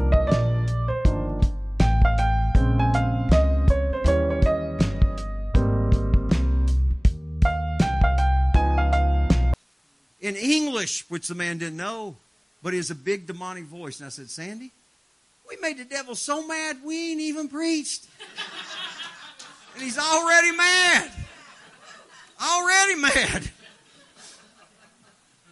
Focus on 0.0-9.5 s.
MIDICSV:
0, 0, Header, 1, 5, 480
1, 0, Start_track
1, 0, Tempo, 750000
1, 1629, Time_signature, 4, 2, 24, 8
1, 6104, End_track
2, 0, Start_track
2, 0, Title_t, "Upright piano"
2, 0, Program_c, 0, 0
2, 0, Note_on_c, 0, 51, 53
2, 0, Note_on_c, 0, 53, 53
2, 0, Note_on_c, 0, 58, 53
2, 0, Note_on_c, 0, 62, 59
2, 77, Note_on_c, 0, 75, 90
2, 174, Note_on_c, 0, 74, 95
2, 184, Note_off_c, 0, 75, 0
2, 397, Note_off_c, 0, 51, 0
2, 400, Note_off_c, 0, 53, 0
2, 401, Note_off_c, 0, 58, 0
2, 402, Note_off_c, 0, 62, 0
2, 541, Note_off_c, 0, 74, 0
2, 565, Note_on_c, 0, 72, 73
2, 670, Note_on_c, 0, 53, 42
2, 671, Note_on_c, 0, 51, 49
2, 673, Note_on_c, 0, 62, 55
2, 674, Note_on_c, 0, 58, 47
2, 793, Note_off_c, 0, 72, 0
2, 886, Note_off_c, 0, 51, 0
2, 886, Note_off_c, 0, 53, 0
2, 887, Note_off_c, 0, 62, 0
2, 888, Note_off_c, 0, 58, 0
2, 1156, Note_on_c, 0, 79, 90
2, 1288, Note_off_c, 0, 79, 0
2, 1310, Note_on_c, 0, 77, 92
2, 1400, Note_off_c, 0, 77, 0
2, 1400, Note_on_c, 0, 79, 103
2, 1634, Note_on_c, 0, 49, 54
2, 1634, Note_on_c, 0, 56, 48
2, 1638, Note_on_c, 0, 60, 64
2, 1788, Note_on_c, 0, 80, 90
2, 1791, Note_off_c, 0, 79, 0
2, 1879, Note_off_c, 0, 80, 0
2, 1886, Note_on_c, 0, 77, 88
2, 2102, Note_off_c, 0, 77, 0
2, 2128, Note_on_c, 0, 75, 85
2, 2343, Note_off_c, 0, 75, 0
2, 2368, Note_on_c, 0, 73, 83
2, 2508, Note_off_c, 0, 73, 0
2, 2515, Note_on_c, 0, 72, 77
2, 2566, Note_off_c, 0, 49, 0
2, 2566, Note_off_c, 0, 56, 0
2, 2568, Note_off_c, 0, 60, 0
2, 2590, Note_on_c, 0, 52, 53
2, 2594, Note_off_c, 0, 72, 0
2, 2597, Note_on_c, 0, 55, 53
2, 2597, Note_on_c, 0, 61, 62
2, 2610, Note_on_c, 0, 73, 85
2, 2744, Note_off_c, 0, 73, 0
2, 2754, Note_on_c, 0, 73, 80
2, 2841, Note_off_c, 0, 73, 0
2, 2853, Note_on_c, 0, 75, 88
2, 3284, Note_off_c, 0, 52, 0
2, 3287, Note_off_c, 0, 55, 0
2, 3287, Note_off_c, 0, 61, 0
2, 3547, Note_on_c, 0, 55, 56
2, 3550, Note_on_c, 0, 58, 50
2, 3554, Note_on_c, 0, 60, 60
2, 4016, Note_off_c, 0, 75, 0
2, 4242, Note_off_c, 0, 55, 0
2, 4244, Note_off_c, 0, 58, 0
2, 4246, Note_off_c, 0, 60, 0
2, 4769, Note_on_c, 0, 77, 87
2, 5002, Note_on_c, 0, 79, 91
2, 5006, Note_off_c, 0, 77, 0
2, 5143, Note_on_c, 0, 77, 87
2, 5145, Note_off_c, 0, 79, 0
2, 5236, Note_off_c, 0, 77, 0
2, 5236, Note_on_c, 0, 79, 89
2, 5456, Note_off_c, 0, 79, 0
2, 5466, Note_on_c, 0, 53, 55
2, 5467, Note_on_c, 0, 59, 51
2, 5470, Note_on_c, 0, 63, 63
2, 5475, Note_on_c, 0, 80, 104
2, 5617, Note_on_c, 0, 77, 89
2, 5622, Note_off_c, 0, 80, 0
2, 5703, Note_off_c, 0, 77, 0
2, 5713, Note_on_c, 0, 77, 95
2, 6071, Note_off_c, 0, 77, 0
2, 6104, Note_off_c, 0, 53, 0
2, 6104, Note_off_c, 0, 59, 0
2, 6104, Note_off_c, 0, 63, 0
2, 6104, End_track
3, 0, Start_track
3, 0, Title_t, "Upright bass"
3, 0, Program_c, 1, 32
3, 0, Note_on_c, 1, 36, 100
3, 164, Note_off_c, 1, 36, 0
3, 186, Note_on_c, 1, 34, 91
3, 554, Note_off_c, 1, 34, 0
3, 672, Note_on_c, 1, 31, 84
3, 1127, Note_off_c, 1, 31, 0
3, 1149, Note_on_c, 1, 33, 92
3, 1605, Note_off_c, 1, 33, 0
3, 1631, Note_on_c, 1, 34, 102
3, 2086, Note_off_c, 1, 34, 0
3, 2104, Note_on_c, 1, 37, 88
3, 2473, Note_off_c, 1, 37, 0
3, 2587, Note_on_c, 1, 39, 99
3, 3044, Note_off_c, 1, 39, 0
3, 3064, Note_on_c, 1, 31, 87
3, 3522, Note_off_c, 1, 31, 0
3, 3550, Note_on_c, 1, 32, 94
3, 4006, Note_off_c, 1, 32, 0
3, 4027, Note_on_c, 1, 36, 84
3, 4394, Note_off_c, 1, 36, 0
3, 4511, Note_on_c, 1, 39, 84
3, 4966, Note_off_c, 1, 39, 0
3, 4990, Note_on_c, 1, 36, 96
3, 5446, Note_off_c, 1, 36, 0
3, 5467, Note_on_c, 1, 37, 102
3, 5924, Note_off_c, 1, 37, 0
3, 5951, Note_on_c, 1, 35, 87
3, 6104, Note_off_c, 1, 35, 0
3, 6104, End_track
4, 0, Start_track
4, 0, Title_t, "Muted upright bass strokes"
4, 576, Note_on_c, 9, 29, 47
4, 640, Note_off_c, 9, 29, 0
4, 2494, Note_on_c, 9, 29, 47
4, 2558, Note_off_c, 9, 29, 0
4, 4419, Note_on_c, 9, 29, 49
4, 4483, Note_off_c, 9, 29, 0
4, 6104, End_track
5, 0, Start_track
5, 0, Title_t, "Drums"
5, 88, Note_on_c, 9, 36, 90
5, 152, Note_off_c, 9, 36, 0
5, 202, Note_on_c, 9, 38, 108
5, 202, Note_on_c, 9, 42, 91
5, 266, Note_off_c, 9, 38, 0
5, 266, Note_off_c, 9, 42, 0
5, 433, Note_on_c, 9, 42, 63
5, 497, Note_off_c, 9, 42, 0
5, 672, Note_on_c, 9, 36, 95
5, 675, Note_on_c, 9, 42, 87
5, 736, Note_off_c, 9, 36, 0
5, 739, Note_off_c, 9, 42, 0
5, 911, Note_on_c, 9, 36, 81
5, 912, Note_on_c, 9, 42, 73
5, 975, Note_off_c, 9, 36, 0
5, 976, Note_off_c, 9, 42, 0
5, 1150, Note_on_c, 9, 42, 96
5, 1152, Note_on_c, 9, 38, 111
5, 1214, Note_off_c, 9, 42, 0
5, 1216, Note_off_c, 9, 38, 0
5, 1291, Note_on_c, 9, 36, 88
5, 1355, Note_off_c, 9, 36, 0
5, 1394, Note_on_c, 9, 42, 75
5, 1458, Note_off_c, 9, 42, 0
5, 1631, Note_on_c, 9, 36, 109
5, 1635, Note_on_c, 9, 42, 77
5, 1695, Note_off_c, 9, 36, 0
5, 1699, Note_off_c, 9, 42, 0
5, 1881, Note_on_c, 9, 42, 75
5, 1945, Note_off_c, 9, 42, 0
5, 2122, Note_on_c, 9, 42, 91
5, 2123, Note_on_c, 9, 38, 106
5, 2186, Note_off_c, 9, 42, 0
5, 2187, Note_off_c, 9, 38, 0
5, 2355, Note_on_c, 9, 36, 96
5, 2356, Note_on_c, 9, 42, 67
5, 2419, Note_off_c, 9, 36, 0
5, 2420, Note_off_c, 9, 42, 0
5, 2597, Note_on_c, 9, 42, 92
5, 2661, Note_off_c, 9, 42, 0
5, 2831, Note_on_c, 9, 42, 75
5, 2832, Note_on_c, 9, 36, 83
5, 2895, Note_off_c, 9, 42, 0
5, 2896, Note_off_c, 9, 36, 0
5, 3074, Note_on_c, 9, 42, 91
5, 3076, Note_on_c, 9, 38, 104
5, 3138, Note_off_c, 9, 42, 0
5, 3140, Note_off_c, 9, 38, 0
5, 3211, Note_on_c, 9, 36, 88
5, 3275, Note_off_c, 9, 36, 0
5, 3313, Note_on_c, 9, 42, 72
5, 3377, Note_off_c, 9, 42, 0
5, 3551, Note_on_c, 9, 36, 107
5, 3555, Note_on_c, 9, 42, 75
5, 3615, Note_off_c, 9, 36, 0
5, 3619, Note_off_c, 9, 42, 0
5, 3789, Note_on_c, 9, 36, 83
5, 3798, Note_on_c, 9, 42, 73
5, 3853, Note_off_c, 9, 36, 0
5, 3862, Note_off_c, 9, 42, 0
5, 3928, Note_on_c, 9, 36, 90
5, 3992, Note_off_c, 9, 36, 0
5, 4040, Note_on_c, 9, 42, 89
5, 4041, Note_on_c, 9, 38, 107
5, 4104, Note_off_c, 9, 42, 0
5, 4105, Note_off_c, 9, 38, 0
5, 4273, Note_on_c, 9, 42, 63
5, 4337, Note_off_c, 9, 42, 0
5, 4511, Note_on_c, 9, 42, 88
5, 4512, Note_on_c, 9, 36, 93
5, 4575, Note_off_c, 9, 42, 0
5, 4576, Note_off_c, 9, 36, 0
5, 4748, Note_on_c, 9, 42, 72
5, 4750, Note_on_c, 9, 36, 85
5, 4812, Note_off_c, 9, 42, 0
5, 4814, Note_off_c, 9, 36, 0
5, 4989, Note_on_c, 9, 42, 94
5, 4991, Note_on_c, 9, 38, 100
5, 5053, Note_off_c, 9, 42, 0
5, 5055, Note_off_c, 9, 38, 0
5, 5129, Note_on_c, 9, 36, 94
5, 5193, Note_off_c, 9, 36, 0
5, 5235, Note_on_c, 9, 42, 77
5, 5299, Note_off_c, 9, 42, 0
5, 5468, Note_on_c, 9, 36, 111
5, 5468, Note_on_c, 9, 42, 80
5, 5532, Note_off_c, 9, 36, 0
5, 5532, Note_off_c, 9, 42, 0
5, 5713, Note_on_c, 9, 42, 73
5, 5777, Note_off_c, 9, 42, 0
5, 5953, Note_on_c, 9, 38, 113
5, 5953, Note_on_c, 9, 42, 89
5, 6017, Note_off_c, 9, 38, 0
5, 6017, Note_off_c, 9, 42, 0
5, 6104, End_track
0, 0, End_of_file